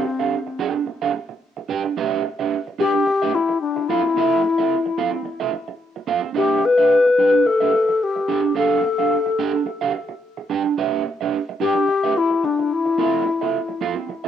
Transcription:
Already playing: C4
0.04 muted clean electric guitar stroke
0.19 D4 G4 A4 F5
0.47 muted clean electric guitar stroke
0.59 D4 G4 A4 G5
0.76 muted clean electric guitar stroke
0.86 muted clean electric guitar stroke
1.02 D4 G4 A4 F5
1.14 muted clean electric guitar stroke
1.29 muted clean electric guitar stroke
1.57 muted clean electric guitar stroke
1.69 D4 G4 B4 G5
1.85 muted clean electric guitar stroke
1.97 D4 G4 B4 E5
2.25 muted clean electric guitar stroke
2.39 D4 G4 B4 E5
2.67 muted clean electric guitar stroke
2.79 D4 G4 B4 G5
2.94 muted clean electric guitar stroke
3.07 muted clean electric guitar stroke
3.22 D4 G4 B4 E5
3.34 E4, muted clean electric guitar stroke
3.49 muted clean electric guitar stroke
3.61 D4
3.76 muted clean electric guitar stroke
3.88 C4 E4 F4 A4 F5
4.04 muted clean electric guitar stroke
4.16 C4 F4 A4 E5
4.43 muted clean electric guitar stroke
4.58 C4 F4 A4 E5
4.86 muted clean electric guitar stroke
4.98 C4 F4 A4 F5
5.13 muted clean electric guitar stroke
5.24 muted clean electric guitar stroke
5.40 C4 F4 A4 E5
5.53 muted clean electric guitar stroke
5.68 muted clean electric guitar stroke
5.96 muted clean electric guitar stroke
6.07 C4 F4 A4 F5
6.24 muted clean electric guitar stroke
6.34 D4 G4 B4 E5
6.63 B4, muted clean electric guitar stroke
6.78 D4 G4 B4 E5
7.06 muted clean electric guitar stroke
7.18 D4 G4 B4 G5
7.34 muted clean electric guitar stroke
7.46 A4, muted clean electric guitar stroke
7.60 D4 G4 B4 E5
7.73 muted clean electric guitar stroke
7.89 muted clean electric guitar stroke
8.03 G4
8.16 muted clean electric guitar stroke
8.28 D4 G4 A4 G5
8.43 muted clean electric guitar stroke
8.55 D4 G4 A4 F5
8.83 muted clean electric guitar stroke
8.98 D4 G4 A4 F5
9.26 muted clean electric guitar stroke
9.39 D4 G4 A4 G5
9.54 muted clean electric guitar stroke
9.65 muted clean electric guitar stroke
9.81 D4 G4 A4 F5
9.94 muted clean electric guitar stroke
10.09 muted clean electric guitar stroke
10.37 muted clean electric guitar stroke
10.49 D4 G4 B4 G5
10.65 muted clean electric guitar stroke
10.77 D4 G4 B4 E5
11.05 muted clean electric guitar stroke
11.21 D4 G4 B4 E5
11.49 muted clean electric guitar stroke
11.60 D4 G4 B4 G5
11.77 muted clean electric guitar stroke
11.88 muted clean electric guitar stroke
12.04 D4 G4 B4 E5
12.15 E4, muted clean electric guitar stroke
12.30 muted clean electric guitar stroke
12.43 D4, muted clean electric guitar stroke
12.59 muted clean electric guitar stroke
12.73 E4
12.86 muted clean electric guitar stroke
12.98 C4 F4 A4 E5
13.26 muted clean electric guitar stroke
13.41 C4 F4 A4 E5
13.69 muted clean electric guitar stroke
13.81 C4 F4 A4 F5
13.97 muted clean electric guitar stroke
14.09 muted clean electric guitar stroke
14.24 A4 E5

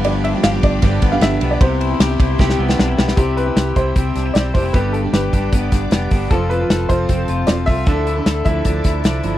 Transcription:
Already playing: G1 B3 G4 F5 B5 D6
0.03 G2 F3 B3 D4 G4 D5, ride
0.24 D4 E5, ride
0.34 F3 B3 D4 G4
0.43 G1 G4 F5, snare, ride
0.52 F3 B3 D4 G4
0.63 G1 D4 D5, kick, ride
0.82 G1 G2 D3 F3 B3 D4 G4, kick, ride
1.02 G1 B3, kick, ride
1.12 G2 D3 F3 B3 D4 G4 F5
1.21 G1 D4 E5, snare, ride
1.41 B1 F3 B3 D4 G4, ride
1.51 D5
1.60 C2 C3 G3 B3 E4 G4 C5 E5 C6, kick, ride
1.80 E4, ride
1.90 B3 E4 G4
1.99 C2 G4, snare, ride
2.09 B3 E4 G4
2.20 C2 E4, kick, ride
2.38 C2 C3 G3 B3 E4 G4, kick, snare
2.50 snare
2.59 C2 B3
2.68 C3 G3 B3 E4 G4, snare
2.79 B1 D4, snare
2.88 E4
2.97 B1 G3 B3 E4 G4, snare
3.08 snare
3.16 C2 C3 G3 C4 E4 G4 E5 G5 E6, kick, closed hi-hat
3.37 E4 B4, closed hi-hat
3.46 C4 E4 G4
3.56 C2 G4, snare, closed hi-hat
3.75 C2 G3 C4 E4 G4 C5, kick, closed hi-hat
3.95 C2 G3 C4 E4 G4, kick, closed hi-hat
4.15 C2 D4, snare, closed hi-hat
4.26 E4
4.34 B1 G3 C4 E4 G4 D5, snare, closed hi-hat
4.54 F1 G3 C4 D4 E4 G4 C5, kick, open hi-hat
4.65 E4
4.73 G1 G2 D3 G3 B3 D4 G4 B4 D5 B5 D6, kick, closed hi-hat
4.93 D4 A4, closed hi-hat
5.03 G3 B3 D4 G4
5.13 G1 G4 B4, snare, closed hi-hat
5.33 G1 G3 B3 D4 G4, kick, closed hi-hat
5.52 G1 G3 B3 D4 G4, kick, closed hi-hat
5.72 G1 D4, kick, snare, closed hi-hat
5.91 F1 G3 B3 D4 G4, snare, closed hi-hat
6.11 G1 G3 B3 D4 G4, kick, open hi-hat
6.30 F1 F3 C4 F4 A4 A5, kick, closed hi-hat
6.50 F4 B4, closed hi-hat
6.60 C4 F4 A4
6.70 F1 A4, snare, closed hi-hat
6.89 F1 F3 C4 F4 A4 C5, kick, closed hi-hat
7.09 F1 F3 C4 F4 A4, kick, closed hi-hat
7.28 F1 F4, closed hi-hat
7.47 E1 F3 C4 F4 A4 D5, snare, closed hi-hat
7.66 C2 F3 C4 F4 A4 E5, kick, open hi-hat
7.86 D2 D3 F3 D4 E4 A4 E5 D6, kick, closed hi-hat
8.07 E4, closed hi-hat
8.16 D4 E4 A4
8.26 D2 A4, snare, closed hi-hat
8.45 D2 F3 D4 E4 A4 E5, kick, closed hi-hat
8.64 D2 F3 D4 E4 A4, kick, closed hi-hat
8.84 D2 E4, kick, snare, closed hi-hat
9.03 C2 F3 D4 E4 A4, snare, closed hi-hat
9.23 G1 F3 D4 E4 A4, closed hi-hat

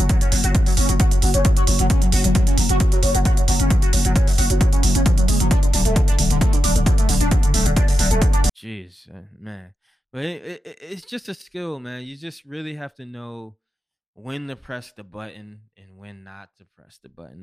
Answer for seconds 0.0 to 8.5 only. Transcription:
0.09 F#3, kick, closed hi-hat
0.21 C#4, closed hi-hat
0.32 F#1 F#3, open hi-hat
0.44 F#1 F#4, closed hi-hat
0.55 F#3, kick, closed hi-hat
0.66 F#3, open hi-hat
0.77 F#1 C#4, open hi-hat
0.89 F#1 F#3, closed hi-hat
1.00 F#4, kick, closed hi-hat
1.11 F#3, closed hi-hat
1.22 F#1 F#3, open hi-hat
1.34 F#1 C#4, closed hi-hat
1.45 F#3, kick, closed hi-hat
1.57 F#4, closed hi-hat
1.67 F#1 F#3, open hi-hat
1.79 F#1 F#3, closed hi-hat
1.90 C#4, kick, closed hi-hat
2.02 F#3, closed hi-hat
2.12 F#1 F#4, open hi-hat
2.24 F#1 F#3, closed hi-hat
2.35 F#3, kick, closed hi-hat
2.47 C#4, closed hi-hat
2.58 F#1 F#3, open hi-hat
2.69 F#1 F#4, closed hi-hat
2.80 F#3, kick, closed hi-hat
2.92 F#3, closed hi-hat
3.03 F#1 C#4, open hi-hat
3.15 F#1 F#3, closed hi-hat
3.25 F#4, kick, closed hi-hat
3.37 F#3, closed hi-hat
3.48 F#1 F#3, open hi-hat
3.60 F#1 C#4, closed hi-hat
3.70 F#3, kick, closed hi-hat
3.82 F#4, closed hi-hat
3.93 F#1 F#3, open hi-hat
4.05 F#1 F#3, closed hi-hat
4.16 C#4, kick, closed hi-hat
4.27 F#3, open hi-hat
4.38 F#1 F#4, open hi-hat
4.50 F#1 F#3, closed hi-hat
4.61 F#3, kick, closed hi-hat
4.73 C#4, closed hi-hat
4.83 F#1 F#3, open hi-hat
4.95 F#1 C#4, closed hi-hat
5.06 F3, kick, closed hi-hat
5.18 F#3, closed hi-hat
5.28 F#1 G#3, open hi-hat
5.40 F#1 F#3, closed hi-hat
5.51 D4, kick, closed hi-hat
5.63 D3, closed hi-hat
5.74 D1 D3, open hi-hat
5.85 D1 A3, closed hi-hat
5.96 D3, kick, closed hi-hat
6.08 D4, closed hi-hat
6.19 D1 D3, open hi-hat
6.30 D1 D3, closed hi-hat
6.41 A3, kick, closed hi-hat
6.53 D3, closed hi-hat
6.64 D1 D4, open hi-hat
6.75 D1 D3, closed hi-hat
6.86 D3, kick, closed hi-hat
6.98 A3, closed hi-hat
7.09 D1 D3, open hi-hat
7.21 D1 D4, closed hi-hat
7.31 D3, kick, closed hi-hat
7.43 D3, closed hi-hat
7.54 D1 A3, open hi-hat
7.66 D1 D3, closed hi-hat
7.76 D4, kick, closed hi-hat
7.88 D3, open hi-hat
7.99 D1 D3, open hi-hat
8.11 D1 A3, closed hi-hat
8.22 D3, kick, closed hi-hat
8.33 D4, closed hi-hat
8.44 D1 D3, open hi-hat

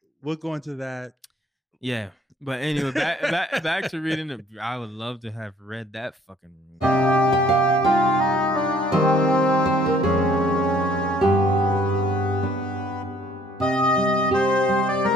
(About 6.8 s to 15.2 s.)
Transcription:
6.80 C3 G4 D#5
7.32 G5
7.49 F5
7.84 G3 D#4 F4 G5
8.20 D#4
8.55 D4
8.91 D#3 G3 C4 D#5
9.66 C5
9.86 A#4
10.03 F2 G#3 C#4 G#4
11.21 G2 B3 G4
12.43 B3 D4
13.60 C3 D#5
13.96 G3
14.31 G4 C5
14.68 G3
14.88 D5
15.05 G#3 A#4

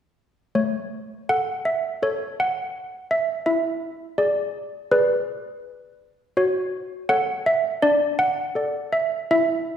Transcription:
0.55 A3 C#5
1.29 A4 F#5
1.65 E5
2.02 A4 C#5
2.40 F#5
3.11 E5
3.46 E4 E5
4.18 G#4 D5
4.91 G#4 B4 D5
6.37 F#4 C#5
7.09 A4 C#5 F#5
7.46 E5
7.82 D4 D5
8.19 F#5
8.55 A4 D5
8.93 E5
9.31 E4 E5

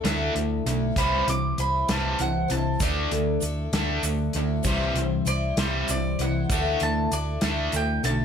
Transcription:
0.04 D2 D3 E3 A3 D4 E4 A4, snare, closed hi-hat
0.35 D2 D3 A3, closed hi-hat
0.66 B1 D3 A3 D4 E4 A4, closed hi-hat
0.96 C2 C3 E3 G3 C4 E4 C5 B5, kick, closed hi-hat
1.28 C2 C3 E3 D6, closed hi-hat
1.58 C2 G3 C4 E4 C5 B5, closed hi-hat
1.88 C2 C3 E3 G3 C4 E4 C5 A5, snare, closed hi-hat
2.19 C2 C3 E3 F#5, closed hi-hat
2.48 C2 C3 E3 G3 C4 E4 C5 A5, closed hi-hat
2.80 D2 D3 E3 A3 D4 E4 A4 D5, kick, closed hi-hat, shaker
3.12 D2 D3 A3, closed hi-hat
3.40 D2 A3 D4 E4 A4, closed hi-hat, shaker
3.73 D2 D3 E3 A3 D4 E4 A4, snare, closed hi-hat, shaker
4.03 D2 D3 A3, closed hi-hat, shaker
4.33 D2 D3 D4 E4 A4, closed hi-hat, shaker
4.38 A3
4.63 C2 C3 E3 G3 C4 E4 C5, kick, closed hi-hat, shaker
4.94 C2 E3, closed hi-hat
4.99 C3
5.25 C2 G3 C4 E4 C5 D5, closed hi-hat, shaker
5.57 C2 C3 E3 G3 C4 E4 C5, snare, closed hi-hat, shaker
5.88 C2 C3 E3 D5, closed hi-hat, shaker
6.19 C2 C3 E3 G3 C4 E4 C5 F#5, closed hi-hat, shaker
6.49 D2 D3 E3 A3 D4 E4 A4, kick, closed hi-hat, shaker
6.80 D2 D3 A3 A5, closed hi-hat
7.12 D2 A3 D4 E4 A4 D5, closed hi-hat, shaker
7.41 D2 D3 E3 A3 D4 E4 A4, snare, closed hi-hat, shaker
7.72 D2 D3 A3 G5, closed hi-hat, shaker
8.03 B1 D3 A3 D4 E4 A4 A5, closed hi-hat, shaker

